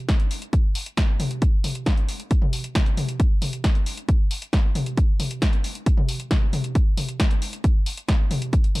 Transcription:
0.09 kick, snare, closed hi-hat
0.20 closed hi-hat
0.31 open hi-hat
0.42 closed hi-hat
0.53 kick, closed hi-hat
0.75 open hi-hat
0.86 closed hi-hat
0.97 kick, snare, closed hi-hat
1.20 open hi-hat, mid tom
1.31 closed hi-hat
1.42 kick, closed hi-hat
1.64 open hi-hat, mid tom
1.75 closed hi-hat
1.86 kick, snare, closed hi-hat
1.97 closed hi-hat
2.09 open hi-hat
2.20 closed hi-hat
2.31 kick, closed hi-hat
2.42 mid tom
2.53 open hi-hat
2.64 closed hi-hat
2.75 kick, snare, closed hi-hat, mid tom
2.86 closed hi-hat
2.97 open hi-hat, mid tom
3.09 closed hi-hat
3.20 kick, closed hi-hat
3.42 open hi-hat, mid tom
3.53 closed hi-hat
3.64 kick, snare, closed hi-hat
3.75 closed hi-hat
3.86 open hi-hat
3.97 closed hi-hat
4.09 kick, closed hi-hat
4.31 open hi-hat
4.42 closed hi-hat
4.53 kick, snare, closed hi-hat
4.75 open hi-hat, mid tom
4.86 closed hi-hat
4.97 kick, closed hi-hat
5.20 open hi-hat, mid tom
5.31 closed hi-hat
5.42 kick, snare, closed hi-hat
5.53 closed hi-hat
5.64 open hi-hat
5.75 closed hi-hat
5.86 kick, closed hi-hat
5.97 mid tom
6.09 open hi-hat
6.20 closed hi-hat
6.31 kick, snare, closed hi-hat, mid tom
6.53 open hi-hat, mid tom
6.64 closed hi-hat
6.75 kick, closed hi-hat
6.97 open hi-hat, mid tom
7.09 closed hi-hat
7.20 kick, snare, closed hi-hat
7.31 closed hi-hat
7.42 open hi-hat
7.53 closed hi-hat
7.64 kick, closed hi-hat
7.86 open hi-hat
7.97 closed hi-hat
8.09 kick, snare, closed hi-hat
8.31 open hi-hat, mid tom
8.42 closed hi-hat
8.53 kick, closed hi-hat
8.64 closed hi-hat
8.75 open hi-hat, mid tom

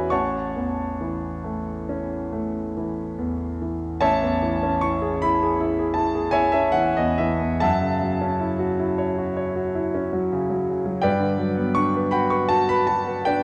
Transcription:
Already playing: E2 E3 C#4 F#4 G#4 B4 C#5 D5 E5 F#5 G#5 B5
0.10 A1 C#5 F#5 A5 C#6
0.56 E2
1.01 E3
1.44 A3
1.89 C#4
2.33 A3
2.77 E3
3.18 E2
3.62 E3
4.01 A1 C#5 E5 A5
4.22 E2
4.43 E3
4.63 C#4
4.81 E4 C#6
5.02 G#4
5.22 E4 B5
5.43 G#4
5.60 E4
5.79 G#4
5.94 E4 A5
6.15 G#4
6.31 E4 C#5 E5 G#5
6.52 C#4 E5
6.72 E3 F#5
6.97 E2 D#5
7.18 E3 E5
7.41 E2
7.60 F#2 E5 F#5 A5
7.81 C#3
8.01 F#3
8.21 C#4
8.40 E4
8.59 F#4
8.79 E4
8.98 C#5
9.18 F#4
9.37 C#5
9.56 F#4
9.75 E4
9.94 C#4
10.13 F#3
10.32 C#3
10.50 F#3
10.69 C#3
10.86 F#3
11.02 G2 B4 D5 G5
11.20 D3
11.38 F#3
11.57 B3
11.75 D4 C#6
11.96 B4
12.11 F#4 F#5 G5 B5
12.30 B4 C#6
12.49 F#4 A5
12.69 B4 B5
12.87 F#4 A5
13.08 B4
13.25 D4 B4 D5 G5

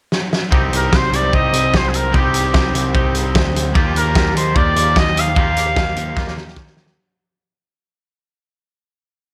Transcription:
0.12 snare
0.33 snare
0.51 C2 G3 C4 D#4 G4, kick
0.72 C2, closed hi-hat
0.76 A#4
0.92 C2, kick, snare
0.96 C5
1.12 C2 D5, closed hi-hat
1.32 C2 C4 D#4 G4 D#5, kick
1.53 C2, closed hi-hat
1.74 C2 C5, kick, snare
1.89 G#4
1.94 A#4, closed hi-hat
2.12 C2 G3 C4 D#4, kick
2.16 G4
2.34 closed hi-hat
2.54 C2, kick, snare
2.74 C2, closed hi-hat
2.94 C2 C4 D#4 G4, kick
3.15 closed hi-hat
3.35 D2, kick, snare
3.56 snare, closed hi-hat
3.73 D#2 F3 A#3 D#4 F4 G4, kick
3.95 D#2 A#4, closed hi-hat
4.15 D#2, kick, snare
4.35 D#2 C5, closed hi-hat
4.54 D#2 F3 A#3 F4 G4 D5, kick
4.75 D#2, closed hi-hat
4.96 D#2 D#5, kick, snare
5.17 F5, closed hi-hat
5.36 D#2 F3 A#3 D#4 F4 G4, kick
5.56 closed hi-hat
5.76 D#2, kick, snare
5.96 D#2, closed hi-hat
6.15 D#2 F3 A#3 F4 G4, kick, snare
6.27 snare
6.37 snare
6.47 snare
6.56 D#2, kick, snare
6.67 snare
6.77 snare
6.86 snare

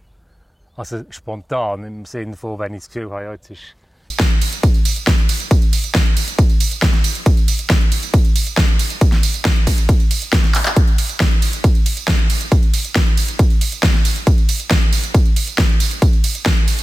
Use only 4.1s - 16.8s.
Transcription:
4.20 kick, snare, closed hi-hat, ride, tambourine
4.31 closed hi-hat, tambourine
4.42 open hi-hat, ride, tambourine
4.52 closed hi-hat, tambourine
4.63 kick, closed hi-hat, ride, tambourine
4.74 closed hi-hat, tambourine
4.85 open hi-hat, ride, tambourine
4.96 closed hi-hat, tambourine
5.07 kick, snare, closed hi-hat, ride, tambourine
5.18 closed hi-hat, tambourine
5.29 open hi-hat, ride, tambourine
5.40 closed hi-hat, tambourine
5.51 kick, closed hi-hat, ride, tambourine
5.62 closed hi-hat, tambourine
5.73 open hi-hat, ride, tambourine
5.84 closed hi-hat, tambourine
5.95 kick, snare, closed hi-hat, ride, tambourine
6.06 closed hi-hat, tambourine
6.17 open hi-hat, ride, tambourine
6.28 closed hi-hat, tambourine
6.39 kick, closed hi-hat, ride, tambourine
6.50 closed hi-hat, tambourine
6.60 open hi-hat, ride, tambourine
6.71 closed hi-hat, tambourine
6.82 kick, snare, closed hi-hat, ride, tambourine
6.93 snare, closed hi-hat, tambourine
7.04 open hi-hat, ride, tambourine
7.15 closed hi-hat, tambourine
7.26 kick, closed hi-hat, ride, tambourine
7.37 closed hi-hat, tambourine
7.48 open hi-hat, ride, tambourine
7.59 closed hi-hat, tambourine
7.70 kick, snare, closed hi-hat, ride, tambourine
7.81 closed hi-hat, tambourine
7.92 open hi-hat, ride, tambourine
8.03 closed hi-hat, tambourine
8.14 kick, closed hi-hat, ride, tambourine
8.25 closed hi-hat, tambourine
8.36 open hi-hat, ride, tambourine
8.47 closed hi-hat, tambourine
8.57 kick, snare, closed hi-hat, ride, tambourine
8.68 closed hi-hat, tambourine
8.79 open hi-hat, ride, tambourine
8.90 closed hi-hat, tambourine
9.01 kick, closed hi-hat, ride, tambourine
9.12 snare, closed hi-hat, tambourine
9.23 open hi-hat, ride, tambourine
9.34 closed hi-hat, tambourine
9.45 kick, snare, closed hi-hat, ride, tambourine
9.56 closed hi-hat, tambourine
9.67 kick, open hi-hat, ride, tambourine
9.78 closed hi-hat, tambourine
9.89 kick, closed hi-hat, ride, tambourine
10.00 closed hi-hat, tambourine
10.11 open hi-hat, ride, tambourine
10.22 closed hi-hat, tambourine
10.33 kick, snare, closed hi-hat, ride, tambourine
10.44 snare, closed hi-hat, tambourine
10.55 clap, open hi-hat, ride, tambourine
10.66 clap, closed hi-hat, tambourine
10.76 kick, closed hi-hat, ride, tambourine
10.87 closed hi-hat, tambourine
10.98 open hi-hat, ride, tambourine
11.09 closed hi-hat, tambourine
11.20 kick, snare, closed hi-hat, ride, tambourine
11.31 closed hi-hat, tambourine
11.42 open hi-hat, ride, tambourine
11.53 closed hi-hat, tambourine
11.64 kick, closed hi-hat, ride, tambourine
11.75 closed hi-hat, tambourine
11.86 open hi-hat, ride, tambourine
11.97 closed hi-hat, tambourine
12.08 kick, snare, closed hi-hat, ride
12.19 closed hi-hat, tambourine
12.30 open hi-hat, ride, tambourine
12.41 closed hi-hat, tambourine
12.52 kick, closed hi-hat, ride, tambourine
12.63 closed hi-hat, tambourine
12.74 open hi-hat, ride, tambourine
12.85 closed hi-hat, tambourine
12.95 kick, snare, closed hi-hat, ride, tambourine
13.06 closed hi-hat, tambourine
13.17 open hi-hat, ride, tambourine
13.28 closed hi-hat, tambourine
13.39 kick, closed hi-hat, ride, tambourine
13.50 closed hi-hat, tambourine
13.61 open hi-hat, ride, tambourine
13.72 closed hi-hat, tambourine
13.83 kick, snare, closed hi-hat, ride, tambourine
13.94 snare, closed hi-hat, tambourine
14.05 open hi-hat, ride, tambourine
14.16 closed hi-hat, tambourine
14.27 kick, closed hi-hat, ride, tambourine
14.38 closed hi-hat, tambourine
14.49 open hi-hat, ride, tambourine
14.60 closed hi-hat, tambourine
14.71 kick, snare, closed hi-hat, ride, tambourine
14.82 closed hi-hat, tambourine
14.93 open hi-hat, ride, tambourine
15.04 closed hi-hat, tambourine
15.14 kick, closed hi-hat, ride, tambourine
15.25 closed hi-hat, tambourine
15.36 open hi-hat, ride, tambourine
15.47 closed hi-hat, tambourine
15.58 kick, snare, closed hi-hat, ride, tambourine
15.69 closed hi-hat, tambourine
15.80 open hi-hat, ride, tambourine
15.91 closed hi-hat, tambourine
16.02 kick, closed hi-hat, ride, tambourine
16.13 closed hi-hat, tambourine
16.24 open hi-hat, ride, tambourine
16.35 closed hi-hat, tambourine
16.46 kick, snare, closed hi-hat, ride, tambourine
16.57 closed hi-hat, tambourine
16.68 open hi-hat, ride, tambourine
16.79 closed hi-hat, tambourine

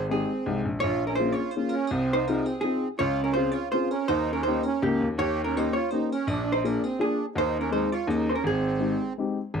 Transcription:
Already playing: G#1 G#4
0.10 G#3 C4 D#4 G4 G#4
0.46 C2 G#3 C4 D#4 G4
0.65 A#1
0.80 A#1 F4 C#5
1.07 C#4 A#4
1.15 F4 C5
1.20 A#3 C#4 F4 G#4
1.32 F4 C#5
1.51 C5
1.56 A#3 C#4 F4 G#4
1.69 C#4 A#4
1.87 C2 C4 G#4
2.13 D#4 C5
2.27 C4 D#4 F4 G#4 A#4
2.45 C4 G#4
2.61 C4 D#4 F4 G#4
2.99 C#2 F4 C#5
3.23 C#4 A#4
3.34 C4 C#4 F4 G#4 C5
3.52 F4 C#5
3.70 C4 C#4 F4 C5
3.74 G#4
3.90 C#4 A#4
4.08 D#2 D#4 C5
4.33 C#4 A#4
4.43 A#3 D#4 C5
4.47 C#4 D#4 G4
4.63 C#4 A#4
4.82 C#2 A#3 C#4 D#4 G4
5.01 D#2
5.18 D#2 G4 C#5
5.44 C#4 A#4
5.56 A#3 C#4 D#4 G4 C5
5.73 F4 C#5
5.91 A#3 C#4 D#4 G4 C5
6.12 C#4 A#4
6.27 A#1 D4 G#4
6.52 D#4 C5
6.64 A#3 D4 F4 G#4 A#4
6.83 C4 G#4
6.99 A#3 D4 F4 G#4
7.36 D#2 D#4 C5
7.60 C#4 A#4
7.71 G#3 C4 D#4 G#4 C5
7.92 F4 C#5
8.07 D#2 A#3 C#4 D#4 G#4 C5
8.29 C#4 D#4 C5
8.35 A#4
8.44 G#1 C4 G#4
8.79 G#3 C4 D#4 G4
9.18 G#3 C4 D#4 G4
9.54 G#1

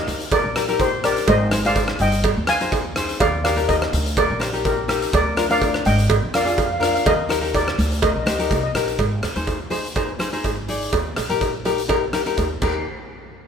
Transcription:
Already playing: D#4 G4 A#4 D#5
0.07 D2, closed hi-hat
0.20 closed hi-hat
0.32 A#4 D5, kick, closed hi-hat, cowbell
0.44 A#1
0.56 D#4 G4 A#4, cross-stick, closed hi-hat
0.68 D#4 G4 A#4, closed hi-hat
0.79 G4 C5, kick, closed hi-hat, cowbell
1.04 D#4 G4 A#4 D5, cross-stick, closed hi-hat
1.17 closed hi-hat
1.27 G#1 C5 D#5, kick, closed hi-hat, cowbell
1.51 D#4 G#4 C5, cross-stick, closed hi-hat
1.65 D#4 G#4 C5 D5 F5, closed hi-hat
1.75 kick, closed hi-hat, cowbell
1.88 cross-stick
1.99 G1 D#5 G5, closed hi-hat
2.12 closed hi-hat
2.24 kick, closed hi-hat, cowbell
2.37 D#2
2.47 D#4 G#4 C5 F5 G#5, cross-stick, closed hi-hat
2.61 D#4 G#4 C5, closed hi-hat
2.72 kick, closed hi-hat, cowbell
2.96 D#4 G#4 C5, cross-stick, closed hi-hat
3.09 closed hi-hat
3.20 D#2 D5 F5, kick, closed hi-hat, cowbell
3.44 D#4 G4 A#4 D5 F5, cross-stick, closed hi-hat
3.56 D#4 G4 A#4, closed hi-hat
3.68 A#4 D#5, kick, closed hi-hat, cowbell
3.82 cross-stick
3.93 D2, closed hi-hat
4.06 closed hi-hat
4.17 A#4 D5, kick, closed hi-hat, cowbell
4.30 A#1
4.40 D#4 G4 C5, cross-stick, closed hi-hat
4.53 D#4 G4 A#4, closed hi-hat
4.65 G4 A#4, kick, closed hi-hat, cowbell
4.88 D#4 G4 A#4, cross-stick, closed hi-hat
5.02 closed hi-hat
5.13 D2 A#4 D5, kick, closed hi-hat, cowbell
5.36 D4 F4 A#4, cross-stick, closed hi-hat
5.49 D4 F4 A#4 D5 F5, closed hi-hat
5.61 kick, closed hi-hat, cowbell
5.74 cross-stick
5.85 G#1 D#5 G5, closed hi-hat
5.98 closed hi-hat
6.10 kick, closed hi-hat, cowbell
6.22 F2
6.34 D4 F4 A#4 D5 F5, cross-stick, closed hi-hat
6.43 D4 F4 G#4 F5
6.47 F5, closed hi-hat
6.57 F5, kick, closed hi-hat, cowbell
6.65 F5
6.73 F5
6.80 D4 F4 A#4 F5, cross-stick, closed hi-hat
6.87 F5
6.95 F5, closed hi-hat
7.06 D#2 A#4 D#5, kick, closed hi-hat, cowbell
7.29 D#4 G4 A#4, cross-stick, closed hi-hat
7.41 D#4 G4 A#4, closed hi-hat
7.54 A#4 D5, kick, closed hi-hat, cowbell
7.68 cross-stick
7.78 D2, closed hi-hat
7.92 closed hi-hat
8.02 A#4 D#5, kick, closed hi-hat, cowbell
8.12 A#1 D#5
8.19 D#5
8.26 D2 D#4 G4 C5 D#5, cross-stick, closed hi-hat
8.33 D#5
8.38 D#4 G4 A#4 D#5, closed hi-hat
8.48 C2 D#5, kick, closed hi-hat, cowbell
8.56 D#5
8.63 D#5
8.75 A#1 D#4 G4 A#4, cross-stick, closed hi-hat
8.88 closed hi-hat
8.98 G#1, kick, closed hi-hat, cowbell
9.23 D#2, cross-stick, closed hi-hat, cowbell
9.36 D#2 D#4 G#4 C5, closed hi-hat
9.47 kick, closed hi-hat, cowbell
9.70 D#4 G#4 C5, closed hi-hat, cowbell
9.85 closed hi-hat
9.96 D#4 G#4 C5, kick, closed hi-hat, cowbell
10.19 D#4 G#4 C5, cross-stick, closed hi-hat
10.32 D#4 G#4 C5, closed hi-hat
10.44 G#1, kick, closed hi-hat, cowbell
10.68 D#4 G#4 D5, closed hi-hat
10.81 closed hi-hat
10.92 D#2, kick, closed hi-hat, cowbell
11.16 A#1, cross-stick, closed hi-hat, cowbell
11.29 A#1 D#4 G4 A#4, closed hi-hat
11.41 kick, closed hi-hat, cowbell
11.65 D#4 G4 A#4, closed hi-hat, cowbell
11.78 closed hi-hat
11.88 D#4 G4 A#4, kick, closed hi-hat, cowbell
12.13 D#4 G4 A#4, cross-stick, closed hi-hat
12.26 D#4 G4 A#4, closed hi-hat
12.37 D#2, kick, closed hi-hat, cowbell
12.62 D#2 D#4 G4 A#4, kick, crash, cowbell

